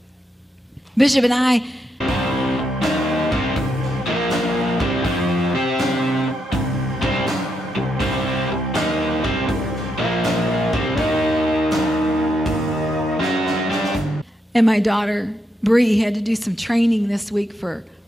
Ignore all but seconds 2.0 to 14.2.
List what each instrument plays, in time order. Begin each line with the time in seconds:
2.06 fingered electric bass C2, overdriven electric guitar C3 G3 C4, tonewheel organ C4 G4 C5 G5, kick, open hi-hat
2.58 fingered electric bass C2, overdriven electric guitar C3 G3
2.82 fingered electric bass D#2, overdriven electric guitar D#3 A#3 D#4, snare, open hi-hat
3.32 fingered electric bass C2, overdriven electric guitar C3 G3 C4, kick
3.56 fingered electric bass C2, overdriven electric guitar C3 G3, kick, open hi-hat
3.82 snare
4.05 fingered electric bass A#1, overdriven electric guitar A#2 F3 A#3, tonewheel organ A#3 F4 A#4 F5
4.30 snare, open hi-hat
4.80 fingered electric bass C2, overdriven electric guitar C3 G3 C4, tonewheel organ C4 G4 C5 G5, kick
5.04 fingered electric bass F2, overdriven electric guitar F3 C4 F4, kick, open hi-hat
5.53 fingered electric bass C3, overdriven electric guitar C4 G4 C5
5.78 snare, open hi-hat
6.28 muted fingered electric bass stroke, muted overdriven electric guitar stroke
6.52 fingered electric bass C2, overdriven electric guitar C3 G3, kick, open hi-hat
7.01 fingered electric bass C2, overdriven electric guitar C3 G3 C4, kick
7.25 muted fingered electric bass stroke, muted overdriven electric guitar stroke, snare, open hi-hat
7.76 fingered electric bass C2, overdriven electric guitar C3 G3, tonewheel organ C4 G4 C5 G5
8.00 fingered electric bass C2, overdriven electric guitar C3 G3 C4, kick, open hi-hat
8.49 fingered electric bass C2, overdriven electric guitar C3 G3
8.74 fingered electric bass D#2, overdriven electric guitar D#3 A#3 D#4, snare, open hi-hat
9.24 fingered electric bass C2, overdriven electric guitar C3 G3 C4, kick
9.49 fingered electric bass C2, overdriven electric guitar C3 G3, kick, open hi-hat
9.76 snare
9.98 fingered electric bass A#1, overdriven electric guitar A#2 F3 A#3, tonewheel organ A#3 F4 A#4 F5
10.24 snare, open hi-hat
10.73 fingered electric bass C2, overdriven electric guitar C3 G3 C4, kick
10.97 fingered electric bass D#2, overdriven electric guitar D#3 A#3 D#4, tonewheel organ A#3 D#4 A#4 D#5, kick, open hi-hat
11.71 snare, open hi-hat
12.45 kick, open hi-hat
13.20 fingered electric bass F#2, overdriven electric guitar F#3 C#4 F#4, tonewheel organ C5, snare
13.47 snare
13.69 fingered electric bass G2, overdriven electric guitar G3 D4 G4, snare
13.84 snare
13.94 fingered electric bass G1, overdriven electric guitar G2 D3, kick, closed hi-hat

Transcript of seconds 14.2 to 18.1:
and my daughter Bree had to do some training this week for